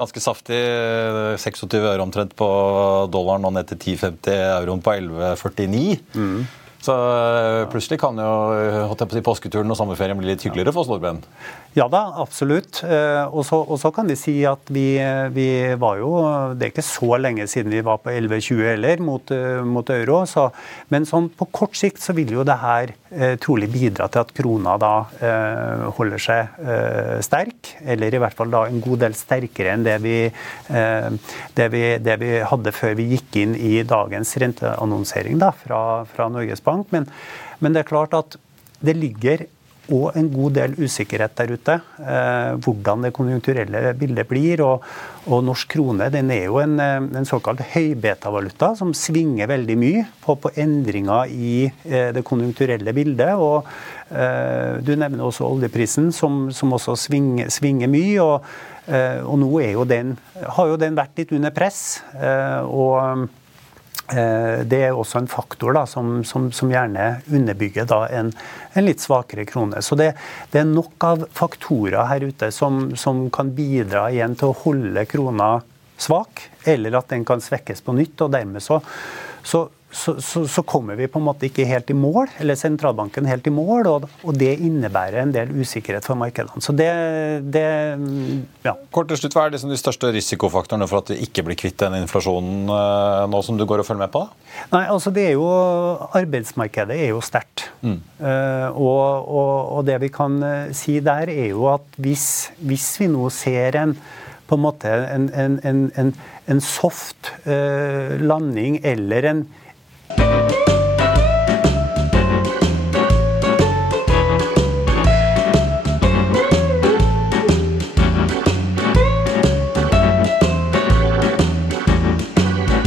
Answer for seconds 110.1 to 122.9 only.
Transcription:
Already playing: E5
110.18 A2 D3 C4 F#4 B4 D5, kick, snare, ride
110.49 D5, muted clean electric guitar stroke, snare, ride
110.67 G1, muted clean electric guitar stroke, snare, ride
110.98 D3 C4 C#4 F#4 G4 B4 E5, snare, ride
111.15 A1 E5, muted clean electric guitar stroke, kick, snare, ride
111.47 A2 G3 C#4 F#4, snare, ride
111.64 C#2, muted clean electric guitar stroke, snare, ride
111.96 D2, muted clean electric guitar stroke, snare, ride
112.13 F#2 A2 G3 C#4 F#4 C5, kick, snare, ride
112.44 C#4 F#4 G4 B4, muted clean electric guitar stroke, snare, ride
112.61 E2, muted clean electric guitar stroke, snare, ride
112.93 A2 G3 C#4 F#4 G4 B4 C#5, snare, ride
113.10 A1, kick, snare, ride
113.42 A2 G3 C#4 F#4 C#5, snare, ride
113.59 F#1 A4, snare, ride
113.91 C5, muted clean electric guitar stroke, snare, ride
114.08 E1 E3 D4 G#4 B4 C#5, kick, snare, ride
114.39 D4 F#4 G#4 C#5, muted clean electric guitar stroke, snare, ride
114.56 C#2, muted clean electric guitar stroke, snare, ride
114.87 A2 E3 C#4 D4 F#4 G4 G#4 C#5, kick, snare, ride
115.04 A1 E5, muted clean electric guitar stroke, kick, snare, crash
115.36 A2 G3 C#4 F#4, snare, ride
115.53 C#2, muted clean electric guitar stroke, snare, ride
115.85 D2, muted clean electric guitar stroke, snare, ride
116.02 F#2 A2 G3 C#4 F#4 C5, kick, snare, ride
116.34 B3 C#4 F#4 G4 A4 C#5, muted clean electric guitar stroke, snare, ride
116.51 E2, muted clean electric guitar stroke, snare, ride
116.82 A2 G3 B3 C#4 F#4 G4 A4, snare, ride
117.00 A1, muted clean electric guitar stroke, kick, snare, ride
117.31 A2 G3 C#4 F#4, snare, ride
117.48 E2 G4, muted clean electric guitar stroke, snare, ride
117.80 muted clean electric guitar stroke, snare, ride
117.97 E2 A2 G3 C#4 F#4, kick, snare, ride
118.28 B3 C#4 F#4 G4 A4, muted clean electric guitar stroke, snare, ride
118.46 F#2, muted clean electric guitar stroke, snare, ride
118.76 A2 G3 B3 C#4 F#4 G4 A4, snare, ride
118.94 A1 C#5, muted clean electric guitar stroke, kick, snare, ride
119.26 A2 G3 C#4 F#4, snare, ride
119.43 C#2, muted clean electric guitar stroke, snare, ride
119.75 D2 B3 C#4 F#4 G4 A4, muted clean electric guitar stroke, snare, ride
119.92 F#2 A2 G3 C#4 F#4 E5, kick, snare, ride
120.24 E5, muted clean electric guitar stroke, snare, ride
120.41 E2 C5, muted clean electric guitar stroke, snare, ride
120.72 A2 G3 B3 C#4 F#4 G4 A4 C#5, snare, ride
120.90 A1, muted clean electric guitar stroke, kick, snare, ride
121.22 A2 G3 C#4 F#4, snare, ride
121.39 E2, muted clean electric guitar stroke, snare, ride
121.70 B3 C#4 F#4 G4 A4, muted clean electric guitar stroke, snare, ride
121.87 E2 A2 G3 C#4 F#4, kick, snare, ride
122.19 muted clean electric guitar stroke, snare, ride
122.36 F#2 B3 C#4 F#4 G4 B4, muted clean electric guitar stroke, snare, ride
122.67 A2 G3 C#4 F#4, kick, snare, ride

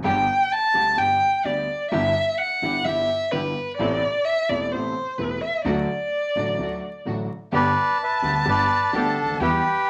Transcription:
0.04 G1 G2 D3 G3 B3 D4 G4 G5
0.51 A5
0.74 D2 D3 G3 B3 D4 G4
0.97 G1 G2 D3 G3 B3 D4 G4 G5
1.44 D2 D3 G3 B3 D4 G4 D5
1.91 G1 G2 D3 G3 B3 D4 E4 G4 E5
2.38 F#5
2.62 G1 G2 D3 G3 B3 D4 E4 G4
2.84 G1 G2 D3 G3 B3 D4 E4 G4 E5
3.31 G1 G2 D3 G3 B3 D4 E4 G4 B4
3.77 A1 A2 C3 A3 B3 C4 E4 A4 D5
4.25 E5
4.49 E1 E2 C3 A3 B3 C4 E4 A4 D5
4.71 A1 A2 C3 A3 B3 C4 E4 A4 C5
5.18 E1 E2 C3 A3 B3 C4 E4 A4 B4
5.41 E5
5.64 D2 D3 F#3 A3 D4 F#4 D5
6.35 A1 A2 D3 F#3 A3 D4 F#4
6.58 D2 D3 F#3 A3 D4 F#4
7.05 A1 A2 D3 F#3 A3 D4 F#4
7.52 G1 G2 D3 G3 B3 D4 G4 B4 D5 A5
8.03 B4 E5
8.22 D2 D3 G3 B3 D4 G4
8.45 G1 G2 D3 G3 B3 D4 G4 B4 D5
8.93 D2 D3 G3 B3 D4 G4 A4
9.22 C#2
9.28 D2
9.34 D#2
9.40 E2 E3 G3 B3 E4 G4 B4 G5

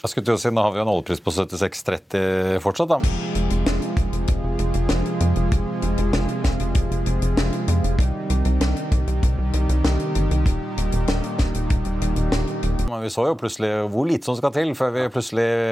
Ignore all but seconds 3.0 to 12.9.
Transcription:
3.04 F1 C3 F3 G#3 F4 G#4, kick, closed hi-hat, crash
3.35 F1, closed hi-hat
3.50 F1, closed hi-hat
3.66 F1, snare, closed hi-hat
3.82 closed hi-hat
3.97 F1, kick, closed hi-hat
4.12 F1, closed hi-hat
4.27 F1, kick, closed hi-hat
4.43 F1
4.59 F1, closed hi-hat
4.74 F1, closed hi-hat
4.89 F1, snare, closed hi-hat
5.05 closed hi-hat
5.20 F2, closed hi-hat
5.36 F1, closed hi-hat
5.52 F1, kick, closed hi-hat
5.82 F1, closed hi-hat
5.98 F1, closed hi-hat
6.13 F1, snare, closed hi-hat
6.28 closed hi-hat
6.44 F1, kick, snare, closed hi-hat
6.60 F1, closed hi-hat
6.75 F1, kick, closed hi-hat
6.91 F1, closed hi-hat
7.06 F1, closed hi-hat
7.22 F1, closed hi-hat
7.37 F1, snare, closed hi-hat
7.53 closed hi-hat
7.68 F2, closed hi-hat
7.83 F1, closed hi-hat
7.99 C2 D#3 G3 D#4 G4, kick, closed hi-hat
8.30 C2, closed hi-hat
8.45 C2, closed hi-hat
8.61 C2, snare, closed hi-hat
8.76 closed hi-hat
8.92 C2, kick, closed hi-hat
9.07 C2, closed hi-hat
9.23 C2, kick, closed hi-hat
9.38 C2
9.53 C2, closed hi-hat
9.69 C2, closed hi-hat
9.84 C2, snare, closed hi-hat
10.00 closed hi-hat
10.15 G1, closed hi-hat
10.31 C2, closed hi-hat
10.46 D#1 A#2 G3, kick, closed hi-hat
10.77 D#1, closed hi-hat
10.92 D#1, closed hi-hat
11.07 D#1, snare, closed hi-hat
11.24 closed hi-hat
11.39 D#1, kick, snare, closed hi-hat
11.54 D#1, closed hi-hat
11.70 D#1, kick, closed hi-hat
11.85 D#1, closed hi-hat
12.01 D#1, closed hi-hat
12.16 D#1, closed hi-hat
12.32 D#1, snare, closed hi-hat
12.47 closed hi-hat
12.63 D#1, closed hi-hat
12.78 D#1, closed hi-hat

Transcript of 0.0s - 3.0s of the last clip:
Jeg skulle til å si, Nå har vi jo en oljepris på 76,30 fortsatt, da,